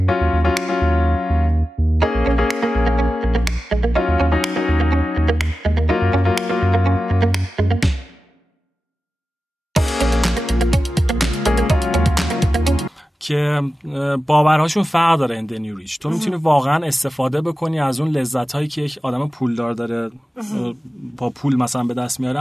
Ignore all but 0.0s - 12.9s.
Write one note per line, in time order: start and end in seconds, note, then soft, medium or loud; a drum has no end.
0.08 0.36 F#3 medium
0.08 0.36 C#4 medium
0.08 0.36 F4 medium
0.20 0.29 D#2 medium
0.33 0.49 D#2 medium
0.44 0.63 F#3 medium
0.44 0.63 C#4 medium
0.44 0.63 F4 medium
0.57 finger snap loud
0.68 1.43 F#3 medium
0.68 1.43 C#4 medium
0.68 1.44 F4 medium
0.81 1.14 D#2 medium
1.29 1.63 D#2 medium
1.78 2.03 D#2 medium
2.02 2.30 A#3 medium
2.02 2.30 C#4 medium
2.02 2.09 D#4 medium
2.02 2.30 G#4 medium
2.14 2.22 A#1 medium
2.26 2.43 A#1 medium
2.26 2.33 C#4 medium
2.38 2.57 A#3 medium
2.38 2.57 C#4 medium
2.38 2.57 G#4 medium
2.38 muted clean electric guitar stroke soft
2.50 finger snap medium
2.62 3.37 A#3 medium
2.62 2.70 A#3 medium
2.62 3.37 C#4 medium
2.62 3.37 G#4 medium
2.75 3.08 A#1 loud
2.75 muted clean electric guitar stroke soft
2.87 2.94 A#3 medium
2.99 3.06 C#4 medium
3.23 3.56 A#1 medium
3.23 muted clean electric guitar stroke soft
3.35 3.42 A#3 medium
3.47 finger snap loud
3.47 muted clean electric guitar stroke soft
3.71 3.96 A#1 medium
3.71 3.79 G#3 medium
3.83 3.91 A#3 medium
3.95 4.23 F#3 medium
3.95 4.24 C#4 medium
3.95 4.03 D#4 medium
3.95 4.24 F4 medium
4.08 4.16 D#2 medium
4.20 4.36 D#2 medium
4.20 4.27 C#4 medium
4.32 4.50 F#3 medium
4.32 4.50 C#4 medium
4.32 4.51 D#4 medium
4.32 muted clean electric guitar stroke soft
4.44 finger snap loud
4.56 5.31 F#3 medium
4.56 4.63 A#3 medium
4.56 5.31 C#4 medium
4.56 5.31 D#4 medium
4.68 5.01 D#2 loud
4.68 muted clean electric guitar stroke soft
4.80 4.87 A#3 medium
4.92 4.99 C#4 medium
5.16 5.50 D#2 medium
5.16 muted clean electric guitar stroke soft
5.28 5.36 A#3 medium
5.41 finger snap loud
5.41 muted clean electric guitar stroke soft
5.65 5.90 D#2 medium
5.65 5.72 G#3 medium
5.77 5.84 A#3 medium
5.89 6.17 F#3 medium
5.89 6.17 A#3 medium
5.89 5.96 D#4 medium
5.89 6.17 F4 medium
6.01 6.10 F#2 medium
6.13 6.30 F#2 medium
6.13 6.21 C#4 medium
6.25 6.44 F#3 medium
6.25 6.44 A#3 medium
6.25 6.44 F4 medium
6.25 muted clean electric guitar stroke soft
6.38 finger snap loud
6.49 7.24 F#3 medium
6.49 6.57 A#3 medium
6.49 7.24 A#3 medium
6.49 7.24 F4 medium
6.62 6.95 F#2 loud
6.62 muted clean electric guitar stroke soft
6.74 6.81 A#3 medium
6.86 6.93 C#4 medium
7.10 7.43 F#2 medium
7.10 muted clean electric guitar stroke soft
7.22 7.30 A#3 medium
7.34 finger snap loud
7.34 muted clean electric guitar stroke soft
7.58 7.75 F#2 medium
7.58 7.66 G#3 medium
7.71 7.78 A#3 medium
7.83 kick loud
7.83 snare medium
9.76 12.88 C#3 medium
9.76 11.68 G#3 medium
9.76 10.51 A#3 medium
9.76 11.68 A#3 medium
9.76 10.51 C#4 medium
9.76 9.84 D#4 medium
9.76 11.68 F4 medium
9.76 10.51 G#4 medium
9.76 kick loud
9.76 closed hi-hat medium
9.76 crash medium
9.88 closed hi-hat medium
10.00 10.34 A#1 loud
10.00 10.08 C#4 medium
10.00 closed hi-hat medium
10.12 muted clean electric guitar stroke soft
10.12 closed hi-hat soft
10.25 snare medium
10.25 clap loud
10.25 closed hi-hat medium
10.37 10.44 A#3 medium
10.37 closed hi-hat medium
10.49 10.82 A#1 loud
10.49 muted clean electric guitar stroke soft
10.49 closed hi-hat medium
10.61 10.68 A#3 medium
10.61 closed hi-hat soft
10.73 10.80 C#4 medium
10.73 kick loud
10.73 closed hi-hat medium
10.85 closed hi-hat medium
10.97 11.30 A#1 medium
10.97 muted clean electric guitar stroke soft
10.97 kick medium
10.97 closed hi-hat medium
11.09 11.17 A#3 medium
11.09 closed hi-hat medium
11.21 muted clean electric guitar stroke soft
11.21 snare medium
11.21 clap loud
11.21 closed hi-hat medium
11.33 closed hi-hat medium
11.45 11.62 A#1 medium
11.45 11.53 G#3 medium
11.45 11.64 A#3 medium
11.45 11.64 C#4 medium
11.45 11.64 G#4 medium
11.45 closed hi-hat medium
11.57 11.65 A#3 medium
11.57 closed hi-hat medium
11.69 12.44 F#3 medium
11.69 12.88 F#3 medium
11.69 12.44 C#4 medium
11.69 12.88 D#4 medium
11.69 11.77 D#4 medium
11.69 12.88 F4 medium
11.69 12.45 F4 medium
11.69 kick loud
11.69 closed hi-hat medium
11.82 closed hi-hat medium
11.94 12.27 D#2 loud
11.94 12.01 C#4 medium
11.94 closed hi-hat medium
12.06 muted clean electric guitar stroke soft
12.06 kick medium
12.06 closed hi-hat soft
12.18 snare medium
12.18 clap loud
12.18 closed hi-hat medium
12.30 12.38 A#3 medium
12.30 closed hi-hat medium
12.42 12.76 D#2 loud
12.42 muted clean electric guitar stroke soft
12.42 kick medium
12.42 closed hi-hat medium
12.54 12.62 A#3 medium
12.54 closed hi-hat medium
12.66 12.74 C#4 medium
12.66 closed hi-hat medium
12.79 closed hi-hat medium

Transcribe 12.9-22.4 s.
که باورهاشون فرق داره این the new rich تو می‌تونی واقعا استفاده بکنی از اون لذت هایی که یک آدم پولدار داره با پول مثلا به دست میاره.